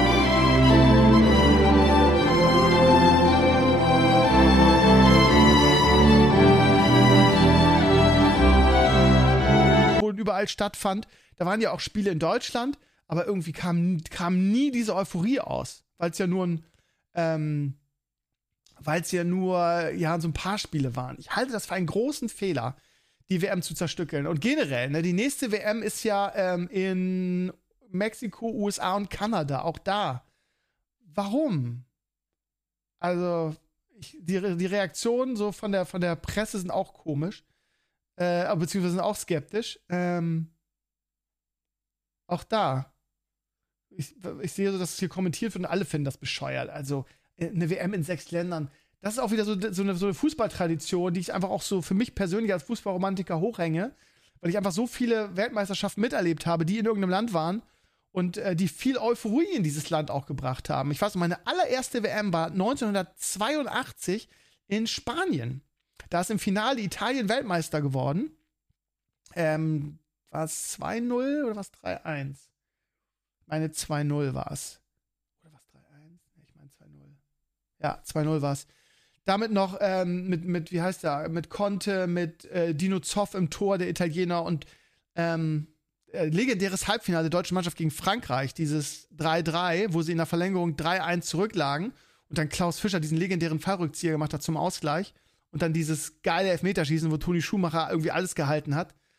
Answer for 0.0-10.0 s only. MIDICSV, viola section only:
0, 0, Header, 1, 2, 480
1, 0, Start_track
1, 0, Tempo, 511945
1, 194, Time_signature, 4, 2, 24, 8
1, 9380, End_track
2, 0, Start_track
2, 0, Title_t, "Viola section"
2, 0, Program_c, 0, 48
2, 0, Note_on_c, 0, 55, 40
2, 0, Note_on_c, 0, 62, 44
2, 180, Note_off_c, 0, 62, 0
2, 190, Note_on_c, 0, 64, 43
2, 655, Note_off_c, 0, 55, 0
2, 679, Note_on_c, 0, 57, 42
2, 1141, Note_off_c, 0, 64, 0
2, 1156, Note_on_c, 0, 62, 39
2, 1162, Note_on_c, 0, 55, 38
2, 1163, Note_off_c, 0, 57, 0
2, 1623, Note_off_c, 0, 62, 0
2, 1635, Note_on_c, 0, 53, 47
2, 1635, Note_on_c, 0, 62, 44
2, 1636, Note_off_c, 0, 55, 0
2, 2109, Note_off_c, 0, 62, 0
2, 2128, Note_on_c, 0, 60, 43
2, 2594, Note_off_c, 0, 60, 0
2, 2606, Note_on_c, 0, 60, 42
2, 3072, Note_off_c, 0, 60, 0
2, 3081, Note_on_c, 0, 62, 46
2, 3310, Note_on_c, 0, 60, 52
2, 3319, Note_off_c, 0, 62, 0
2, 3551, Note_off_c, 0, 53, 0
2, 3551, Note_off_c, 0, 60, 0
2, 3560, Note_on_c, 0, 52, 45
2, 3562, Note_on_c, 0, 60, 41
2, 4016, Note_off_c, 0, 52, 0
2, 4025, Note_on_c, 0, 64, 51
2, 4026, Note_off_c, 0, 60, 0
2, 4027, Note_on_c, 0, 52, 50
2, 4257, Note_off_c, 0, 64, 0
2, 4263, Note_off_c, 0, 52, 0
2, 4268, Note_on_c, 0, 64, 46
2, 4274, Note_on_c, 0, 52, 42
2, 4496, Note_off_c, 0, 52, 0
2, 4499, Note_off_c, 0, 64, 0
2, 4507, Note_on_c, 0, 52, 44
2, 4511, Note_on_c, 0, 64, 48
2, 4738, Note_off_c, 0, 64, 0
2, 4739, Note_off_c, 0, 52, 0
2, 4749, Note_on_c, 0, 64, 42
2, 4750, Note_on_c, 0, 52, 46
2, 4980, Note_on_c, 0, 62, 43
2, 4982, Note_on_c, 0, 54, 44
2, 4983, Note_off_c, 0, 64, 0
2, 4984, Note_off_c, 0, 52, 0
2, 5215, Note_off_c, 0, 54, 0
2, 5217, Note_off_c, 0, 62, 0
2, 5226, Note_on_c, 0, 54, 47
2, 5229, Note_on_c, 0, 62, 42
2, 5446, Note_off_c, 0, 54, 0
2, 5448, Note_off_c, 0, 62, 0
2, 5457, Note_on_c, 0, 54, 44
2, 5459, Note_on_c, 0, 62, 45
2, 5684, Note_off_c, 0, 54, 0
2, 5685, Note_off_c, 0, 62, 0
2, 5695, Note_on_c, 0, 54, 44
2, 5696, Note_on_c, 0, 62, 45
2, 5923, Note_off_c, 0, 62, 0
2, 5932, Note_off_c, 0, 54, 0
2, 5935, Note_on_c, 0, 62, 52
2, 5937, Note_on_c, 0, 55, 49
2, 6166, Note_off_c, 0, 62, 0
2, 6170, Note_off_c, 0, 55, 0
2, 6177, Note_on_c, 0, 62, 45
2, 6181, Note_on_c, 0, 55, 47
2, 6395, Note_off_c, 0, 62, 0
2, 6400, Note_off_c, 0, 55, 0
2, 6407, Note_on_c, 0, 62, 44
2, 6412, Note_on_c, 0, 55, 44
2, 6641, Note_off_c, 0, 55, 0
2, 6642, Note_off_c, 0, 62, 0
2, 6652, Note_on_c, 0, 55, 49
2, 6653, Note_on_c, 0, 62, 47
2, 6877, Note_off_c, 0, 62, 0
2, 6878, Note_off_c, 0, 55, 0
2, 6888, Note_on_c, 0, 62, 44
2, 6890, Note_on_c, 0, 55, 44
2, 7123, Note_off_c, 0, 62, 0
2, 7126, Note_off_c, 0, 55, 0
2, 7135, Note_on_c, 0, 62, 44
2, 7137, Note_on_c, 0, 55, 41
2, 7367, Note_off_c, 0, 62, 0
2, 7368, Note_off_c, 0, 55, 0
2, 7378, Note_on_c, 0, 62, 45
2, 7379, Note_on_c, 0, 55, 44
2, 7600, Note_off_c, 0, 55, 0
2, 7601, Note_off_c, 0, 62, 0
2, 7611, Note_on_c, 0, 55, 43
2, 7612, Note_on_c, 0, 62, 43
2, 7836, Note_off_c, 0, 55, 0
2, 7847, Note_on_c, 0, 55, 50
2, 7849, Note_on_c, 0, 60, 49
2, 7851, Note_off_c, 0, 62, 0
2, 8078, Note_off_c, 0, 55, 0
2, 8080, Note_off_c, 0, 60, 0
2, 8090, Note_on_c, 0, 55, 42
2, 8091, Note_on_c, 0, 60, 45
2, 8325, Note_off_c, 0, 60, 0
2, 8329, Note_off_c, 0, 55, 0
2, 8336, Note_on_c, 0, 60, 41
2, 8340, Note_on_c, 0, 55, 43
2, 8569, Note_off_c, 0, 60, 0
2, 8571, Note_off_c, 0, 55, 0
2, 8581, Note_on_c, 0, 60, 37
2, 8583, Note_on_c, 0, 55, 44
2, 8813, Note_off_c, 0, 55, 0
2, 8818, Note_off_c, 0, 60, 0
2, 8824, Note_on_c, 0, 55, 39
2, 8825, Note_on_c, 0, 64, 37
2, 9049, Note_off_c, 0, 55, 0
2, 9050, Note_off_c, 0, 64, 0
2, 9060, Note_on_c, 0, 55, 39
2, 9061, Note_on_c, 0, 64, 39
2, 9292, Note_off_c, 0, 64, 0
2, 9294, Note_off_c, 0, 55, 0
2, 9303, Note_on_c, 0, 64, 38
2, 9305, Note_on_c, 0, 55, 41
2, 9380, Note_off_c, 0, 55, 0
2, 9380, Note_off_c, 0, 64, 0
2, 9380, End_track
0, 0, End_of_file